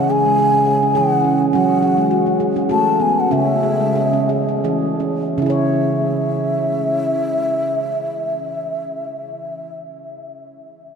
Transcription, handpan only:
Already playing: C#3 C#4
0.10 G#4
0.26 G#3
0.39 G#4
0.54 C#4
0.66 G#4
0.83 C#4
0.95 E3 G#4
1.24 C#4
1.53 F#3 C#4
1.83 F#4
1.97 G#3
2.11 F#4
2.26 C#4
2.40 G#4
2.56 C#4
2.69 A3 F#4
3.00 B3
3.31 C#3 C#4
3.63 G#4
3.80 G#3
3.95 G#4
4.13 C#4
4.29 G#4
4.49 C#4
4.64 E3 G#4
5.00 C#4
5.38 C#3 C#4
5.42 E4
5.46 G#4 C#5

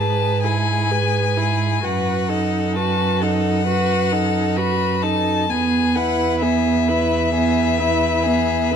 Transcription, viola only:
Already playing: G#4
0.44 E4
0.91 G#4
1.37 E4
1.82 F#4
2.29 D#4
2.75 F#4
3.22 D#4
3.67 F#4
4.12 D#4
4.57 F#4
5.03 D#4
5.50 B3
5.96 E4
6.42 B3
6.90 E4
7.34 B3
7.80 E4
8.26 B3

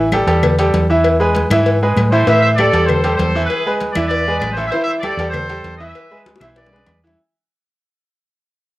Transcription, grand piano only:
0.13 G3 G4 A4
0.28 G3 G4 A4
0.59 G3 G4 A4
0.90 E3 E4 E5
1.20 G#3 G#4 B4
1.52 E3 E4 E5
1.83 G#3 G#4 B4
2.12 E3 E4 E5
2.27 E3 E4 E5
2.58 G3 G4 A4
2.73 G3 G4 A4
3.04 G3 G4 A4
3.35 E3 E4 E5
3.66 G#3 G#4 B4
3.96 E3 E4 E5
4.28 G#3 G#4 B4
4.57 E3 E4 E5
4.73 E3 E4 E5
5.04 G3 G4 A4
5.20 G3 G4 A4
5.49 G3 G4 A4
5.80 E3 E4 E5
6.11 G#3 G#4 B4
6.41 E3 E4 E5
6.72 G#3 G#4 B4
7.04 E3 E4 E5

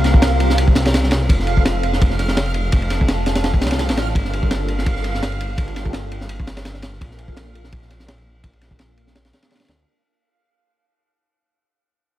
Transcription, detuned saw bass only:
Already playing: C2
0.75 C2
1.29 F1
2.73 F1
3.61 C2
3.89 A1
4.15 G1
5.58 G1
6.47 G1
7.01 A#1
8.44 A#1
9.69 D2

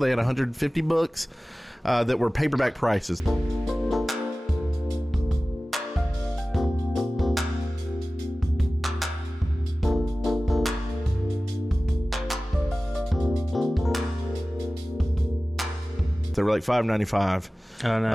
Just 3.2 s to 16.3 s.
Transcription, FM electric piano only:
3.26 A#3 D4 F4 A4
3.67 A#3 D4 F4 C5
3.91 A#3 D4 F4 A4
5.73 D5
5.97 F5
6.38 G5
6.54 A#3 C4 F4 G4
6.95 A#3 C4 F4 G4
7.19 A#3 C4 F4 G4
9.83 A#3 D4 F4 A4
10.24 A#3 D4 F4 A4
10.48 A#3 D4 F4 A4
12.13 C5
12.54 D5
12.72 F5
12.95 D5
13.12 A#3 C4 F4 G4
13.53 A#3 C4 F4 G4
13.77 A#3 C4 F4 A4
13.85 A#4

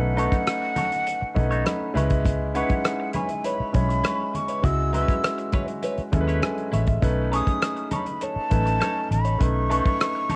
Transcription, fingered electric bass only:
Already playing: B1
0.32 muted fingered electric bass stroke
1.22 muted fingered electric bass stroke
1.37 B1
1.95 C#2
2.70 muted fingered electric bass stroke
3.60 muted fingered electric bass stroke
3.75 B1
4.64 C#2
5.09 muted fingered electric bass stroke
5.98 muted fingered electric bass stroke
6.13 D#2
6.73 A1
7.03 B1
7.47 muted fingered electric bass stroke
8.36 muted fingered electric bass stroke
8.52 A1
9.11 A1
9.41 B1
9.86 muted fingered electric bass stroke

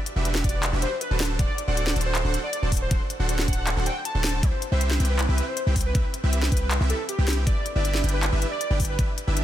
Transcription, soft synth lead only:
0.44 D5
0.82 C5
1.01 B4
1.39 D5
1.68 D5
2.06 C5
2.44 D5
2.82 C5
3.48 F#5
3.86 G5
4.05 A5
4.43 C5
4.72 C5
5.10 B4
5.48 C5
5.86 B4
6.52 B4
6.90 A4
7.09 G4
7.47 D5
7.75 D5
8.14 B4
8.51 D5
8.89 B4

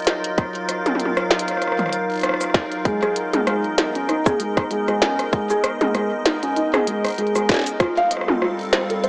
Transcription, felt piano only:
2.85 G#3
3.03 G#4
3.34 G#3
3.47 G#3
3.78 D#4
3.95 C#4
4.09 D#4
4.26 G#4
4.40 G#3
4.71 G#3
4.88 G#3
5.02 C#4
5.33 G#3
5.50 G#4
5.81 G#3
5.95 G#3
6.25 D#4
6.43 C#4
6.56 D#4
6.74 G#4
6.87 G#3
7.18 G#3
7.36 G#3
7.49 C#4
7.80 F4
7.97 F5
8.28 F4
8.42 F4
8.73 C5
8.90 A4
9.04 C5

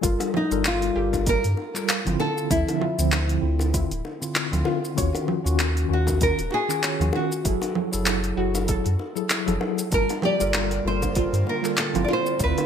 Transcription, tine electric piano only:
0.01 G3 F4 A4 A#4
0.51 G3 F4 A4 A#4
0.95 G3 F4 A4 A#4
1.26 G3 F4 A4 A#4
1.75 G3 F4 A4 A#4
2.05 D3 C4 E4 F4
2.50 D3 F3 C4 E4
2.98 D3 F3 C4 E4
3.41 D3 C4 E4 F4
3.72 D3 C4 E4 F4
4.21 D3 C4 E4 F4
4.51 D3 C4 E4 F4
4.95 D#3 C#4 F4 F#4
5.44 D#3 C#4 F4 F#4
5.88 D#3 C#4 F4 F#4
6.20 D#3 C#4 F4 F#4
6.68 D#3 C#4 F4 F#4
7.00 D#3 C#4 F4 F#4
7.44 F#3 E4 G#4 A4
7.92 F#3 E4 G#4 A4
8.37 F#3 E4 G#4 A4
8.66 F#3 E4 G#4 A4
9.16 F#3 E4 G#4 A4
9.46 F#3 E4 G#4 A4
9.91 G3 F4 A#4 A5
10.40 G3 F4 A4 A#4
10.84 G3 F4 A4 A#4
11.15 G3 F4 A4 A#4
11.62 G3 F4 A4 A#4
11.94 D3 C4 E4 F4
12.37 D3 C4 E4 F4

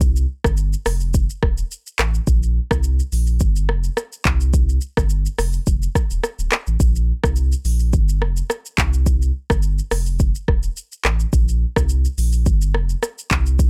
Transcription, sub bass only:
Already playing: C2
0.45 G1
0.86 F1
1.43 D#1
1.99 A1
2.27 A#1
2.71 C2
3.12 A#1
3.41 G1
3.69 F1
4.25 C2
4.97 G1
5.39 F1
5.67 F1
6.11 D#1
6.39 D1
6.67 A1
6.80 A#1
7.24 C2
7.65 A#1
7.93 G1
8.21 F1
8.78 C2
9.50 G1
9.91 F1
10.48 D#1
11.05 A1
11.33 A#1
11.77 C2
12.18 A#1
12.46 G1
12.74 F1
13.31 C2

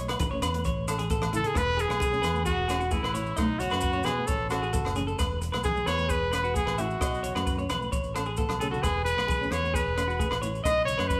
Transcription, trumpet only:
1.35 A4
1.46 G#4
1.57 B4
1.81 G#4
2.45 F#4
2.92 E4
3.37 D#4
3.59 F#4
4.05 G#4
4.27 A4
4.50 F#4
5.64 G#4
5.87 C#5
6.10 B4
6.34 B4
6.56 G#4
6.80 F#4
8.59 A4
8.70 F#4
8.82 G#4
9.04 B4
9.52 C#5
9.75 B4
10.63 D#5
10.85 C#5
11.07 B4

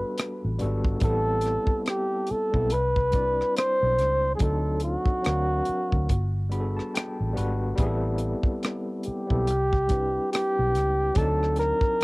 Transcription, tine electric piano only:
Already playing: G3 B3 D4 F#4 A4
0.58 G3 B3 D4 F#4 A4
1.00 G3 B3 C4 E4 A4
2.52 G3 B3 C4 E4
2.57 A4
3.11 G3 C4 D4 E4
3.15 D5
4.38 F#3 C4 D4 D#4
4.43 A4
5.22 F#3 C4 D4 F5
5.27 A#4
6.49 G3 B3 D4 F#4 B5
6.54 G#4
6.60 A4
6.77 A5
6.95 G5
7.33 G3 B3 D4 F#4 F#5
7.38 B4
7.76 G3 B3 C4 E4
7.80 G#4
7.86 A4
9.27 G3 B3 C4 E4
9.31 A4
9.87 G3 C4 D4 E4
9.92 B4
11.14 F#3 C4 D4 D#4
11.18 A5
11.99 F3

